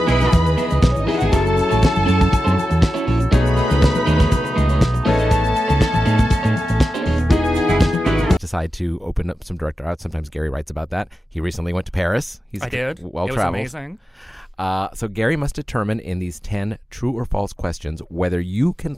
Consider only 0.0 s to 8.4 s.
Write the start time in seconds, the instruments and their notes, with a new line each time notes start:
Already playing: grand piano E3 B3 D#4 G#4, woodwind section E3 G#4 D#5, string section B4 B5
0.07 fingered electric bass B1, clean electric guitar B3 E4 G#4 D#5, horn section E4 G#4 B4, closed hi-hat, shaker
0.20 clean electric guitar B3 E4 G#4 D#5, snare, closed hi-hat, low conga, shaker
0.32 fingered electric bass E2, muted clean electric guitar stroke, kick, closed hi-hat, muted conga, high conga, low conga, shaker
0.46 fingered electric bass D#2, muted clean electric guitar stroke, closed hi-hat, muted conga, shaker
0.57 clean electric guitar B3 E4 G#4 E5, closed hi-hat, high conga, shaker
0.70 fingered electric bass C#2, clean electric guitar B3 E4 G#4 D#5, closed hi-hat, shaker
0.82 fingered electric bass B1, string section B3 B4, muted clean electric guitar stroke, kick, snare, muted conga, shaker
0.91 string section C#4 C#5, muted clean electric guitar stroke
0.96 fingered electric bass G#1, string section D#4 D#5, muted conga, shaker
1.06 grand piano E3 B3 D#4 G#4, clean electric guitar B3 E4 G#4 D#5, string section E4 E5, open hi-hat, high conga
1.16 string section F#4 F#5
1.20 fingered electric bass G#1, clean electric guitar B3 E4 G#4 E5, string section G#4 G#5, closed hi-hat, shaker
1.32 fingered electric bass F#1, grand piano F#3 C#4 E4 G#4, woodwind section F#3 E4 A4, clean electric guitar C#4 E4 A4 C#5, string section A4 A5, kick, closed hi-hat, shaker
1.41 grand piano A4
1.46 muted clean electric guitar stroke, muted conga, shaker
1.56 muted clean electric guitar stroke, closed hi-hat, shaker
1.70 fingered electric bass A1, clean electric guitar C#4 E4 A4 C#5, closed hi-hat, high conga, shaker
1.83 kick, snare, high conga, shaker
1.94 fingered electric bass F#1, muted clean electric guitar stroke, closed hi-hat, muted conga, high conga, shaker
2.06 fingered electric bass F#2, clean electric guitar C#4 E4 A4 C#5, closed hi-hat, shaker
2.19 muted clean electric guitar stroke, kick, closed hi-hat, low conga, shaker
2.31 muted clean electric guitar stroke, muted fingered electric bass stroke, kick, closed hi-hat, high conga, low conga, shaker
2.44 fingered electric bass F#2, clean electric guitar C#4 E4 A4 C#5, shaker
2.56 muted clean electric guitar stroke, closed hi-hat, high conga, shaker
2.70 fingered electric bass E2, muted clean electric guitar stroke, closed hi-hat, shaker
2.81 muted clean electric guitar stroke, kick, snare, shaker
2.94 clean electric guitar C#4 E4 A4 C#5, closed hi-hat, muted conga, shaker
3.06 fingered electric bass A#1, clean electric guitar C#4 E4 A4 C#5, open hi-hat, high conga
3.20 muted clean electric guitar stroke, closed hi-hat, shaker
3.31 fingered electric bass B1, grand piano B2 A3 D#4 G#4 C#5, clean electric guitar A3 D#4 G#4 C#5, woodwind section A3 B3 D#4, string section B4 B5, kick, closed hi-hat, muted conga, shaker
3.45 muted clean electric guitar stroke, muted conga, shaker
3.57 clean electric guitar A3 D#4 G#4 D#5, closed hi-hat, shaker
3.69 fingered electric bass C#2, clean electric guitar A3 D#4 G#4 D#5, closed hi-hat, high conga, shaker
3.82 muted clean electric guitar stroke, kick, snare, muted conga, high conga, shaker
3.95 muted clean electric guitar stroke, closed hi-hat, muted conga, high conga, shaker
4.06 fingered electric bass D#2, clean electric guitar A3 D#4 G#4 C#5, closed hi-hat, shaker
4.19 clean electric guitar A3 D#4 G#4 C#5, kick, snare, closed hi-hat, low conga, shaker
4.32 muted clean electric guitar stroke, kick, closed hi-hat, high conga, low conga, shaker
4.44 muted clean electric guitar stroke, closed hi-hat, shaker
4.56 fingered electric bass C#2, clean electric guitar A3 D#4 G#4 D#5, closed hi-hat, high conga, shaker
4.69 clean electric guitar A3 D#4 G#4 C#5, closed hi-hat, shaker
4.81 fingered electric bass B1, muted clean electric guitar stroke, kick, snare, muted conga, shaker
4.94 muted clean electric guitar stroke, closed hi-hat, muted conga, shaker
5.05 fingered electric bass A1, grand piano A3 A4 B4 C#5 D#5, woodwind section A3 B3 C#4, clean electric guitar B3 D#4 G#4 C#5, string section A4 A5, open hi-hat, high conga
5.19 clean electric guitar B3 D#4 G#4 D#5, closed hi-hat, shaker
5.31 clean electric guitar B3 D#4 G#4 C#5, kick, closed hi-hat, muted conga, shaker
5.44 muted clean electric guitar stroke, closed hi-hat, muted conga, shaker
5.55 muted clean electric guitar stroke, closed hi-hat, shaker
5.68 fingered electric bass C#2, clean electric guitar B3 D#4 G#4 C#5, closed hi-hat, high conga, shaker
5.81 kick, snare, muted conga, high conga, shaker
5.94 fingered electric bass A1, muted clean electric guitar stroke, muted conga, high conga, shaker
6.06 fingered electric bass A2, clean electric guitar B3 D#4 G#4 C#5, closed hi-hat, shaker
6.18 muted clean electric guitar stroke, kick, closed hi-hat, low conga, shaker
6.30 muted fingered electric bass stroke, muted clean electric guitar stroke, kick, closed hi-hat, high conga, low conga, shaker
6.43 fingered electric bass A2, clean electric guitar B3 D#4 G#4 C#5, closed hi-hat, shaker
6.56 muted clean electric guitar stroke, closed hi-hat, high conga, shaker
6.68 fingered electric bass A1, muted clean electric guitar stroke, closed hi-hat, shaker
6.80 muted clean electric guitar stroke, kick, snare, muted conga, shaker
6.94 clean electric guitar B3 D#4 G#4 C#5, muted conga, shaker
7.06 fingered electric bass D#1, clean electric guitar B3 D#4 G#4 C#5, open hi-hat, high conga
7.18 muted clean electric guitar stroke, closed hi-hat, shaker
7.30 fingered electric bass E1, grand piano E3 B3 D#4 G#4, woodwind section E3 D#4 G#4, clean electric guitar D#4 G#4 B4 D#5, string section G#4 G#5, kick, closed hi-hat, muted conga, shaker
7.45 muted clean electric guitar stroke, shaker
7.55 clean electric guitar D#4 G#4 B4 F#5, closed hi-hat, shaker
7.68 fingered electric bass F#1, clean electric guitar D#4 G#4 B4 F#5, horn section E4 G#4 B4, closed hi-hat, high conga, shaker
7.80 kick, snare, shaker
7.93 muted clean electric guitar stroke, muted conga, high conga, shaker
8.05 fingered electric bass G#1, clean electric guitar D#4 G#4 B4 D#5, horn section E4 F#4 B4, closed hi-hat, shaker
8.18 clean electric guitar D#4 G#4 B4 D#5, closed hi-hat, low conga, shaker
8.29 fingered electric bass F#1, grand piano F#3 C#4 E4 A4, woodwind section F#3 E4 A4, string section F#4 F#5, muted clean electric guitar stroke, kick, closed hi-hat, high conga, low conga, shaker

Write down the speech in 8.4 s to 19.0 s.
decide to open up some direct routes, sometimes Gary writes about that. He recently went to Paris. He's I did. well traveled. amazing. Uh, so Gary must determine in these 10 true or false questions whether you can